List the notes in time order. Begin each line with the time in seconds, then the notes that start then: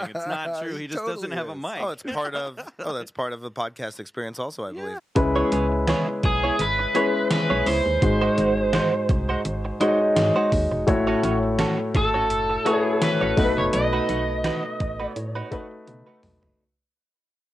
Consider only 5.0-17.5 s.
5.16 C#2 C#3 G#3 C#4 E4 B4, muted clean electric guitar stroke, kick, closed hi-hat
5.36 B3 E4 G#4 C#5
5.52 C#2 B3 E4 G#4 C#5, closed hi-hat
5.72 muted clean electric guitar stroke
5.88 B3 E4 G#4 C#5, snare, closed hi-hat
6.08 muted clean electric guitar stroke
6.23 B1 G#4, muted clean electric guitar stroke, kick, closed hi-hat
6.43 B3 E4 G#4 C#5
6.59 G#1 B4, closed hi-hat
6.79 muted clean electric guitar stroke
6.94 G#3 B3 C#4 E4 G#4 B4 C#5, closed hi-hat
7.14 muted clean electric guitar stroke
7.30 B4, muted clean electric guitar stroke, snare, closed hi-hat
7.50 B1 B3 E4 G#4 C#5
7.66 C#2 B3 E4 G#4 C5 C#5, open hi-hat
7.86 D#2, muted clean electric guitar stroke
8.02 G#1 G#2 G#3 D#4 F#4 C5, muted clean electric guitar stroke, kick, closed hi-hat
8.21 G#3 D#4 F#4 C5
8.37 G#1 G#3 D#4 F#4 C5, closed hi-hat
8.57 muted clean electric guitar stroke
8.73 G#3 D#4 F#4 C5, snare, closed hi-hat
8.93 muted clean electric guitar stroke
9.09 C2, muted clean electric guitar stroke, kick, closed hi-hat
9.29 G#3 D#4 F#4 C5
9.45 G#1, muted clean electric guitar stroke, closed hi-hat
9.65 muted clean electric guitar stroke
9.80 G#3 D#4 F#4 C5 C#5, closed hi-hat
9.88 D#5
10.00 muted clean electric guitar stroke
10.16 G#2, muted clean electric guitar stroke, snare, closed hi-hat
10.36 G#3 D#4 F#4 C5
10.52 D#2, kick, open hi-hat
10.72 E1, muted clean electric guitar stroke
10.87 A1 A2 A3 E4 F#4 C#5, muted clean electric guitar stroke, kick, closed hi-hat
11.07 C#4 F#4 A4 C#5
11.23 A1 C#4 F#4 A4 C#5, closed hi-hat
11.43 muted clean electric guitar stroke
11.59 C#4 F#4 A4 C#5, snare, closed hi-hat
11.79 muted clean electric guitar stroke
11.95 G#1 A4, muted clean electric guitar stroke, kick, closed hi-hat
12.14 C#4 F#4 A4 C#5
12.30 F#1, closed hi-hat
12.50 muted clean electric guitar stroke
12.65 A3 C#4 E4 F#4 A4 B4 C#5, closed hi-hat
12.70 G#4 C#5
12.86 muted clean electric guitar stroke
13.02 B4, muted clean electric guitar stroke, snare, closed hi-hat
13.21 A1 C#4 F#4 A4 C#5
13.37 B1 B2 A3 D#4 F#4 A4 B4, kick, open hi-hat
13.44 B4
13.58 F#1 C#5, muted clean electric guitar stroke
13.73 B1 D#5, muted clean electric guitar stroke, closed hi-hat
13.93 A3 D#4 F#4 B4
14.09 B1 A3 D#4 F#4 B4, closed hi-hat
14.29 muted clean electric guitar stroke
14.44 A3 D#4 F#4 B4, snare, closed hi-hat
14.64 muted clean electric guitar stroke
14.80 A1, muted clean electric guitar stroke, kick, closed hi-hat
15.00 A3 D#4 F#4 B4
15.10 C#5
15.16 A2, muted clean electric guitar stroke, closed hi-hat
15.35 A3 D#4 F#4 B4
15.51 A3 D#4 F#4 B4, kick, closed hi-hat
15.72 muted clean electric guitar stroke
15.87 B2, muted clean electric guitar stroke, closed hi-hat, high tom
16.07 A3 D#4 F#4 B4
16.23 B1, muted clean electric guitar stroke, mid tom, open hi-hat
16.42 F#1, muted clean electric guitar stroke, floor tom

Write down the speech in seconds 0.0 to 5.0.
It's not true. He He just doesn't totally have a mic. Oh, it's part of oh, that's part of the podcast experience. Also, I believe Yeah.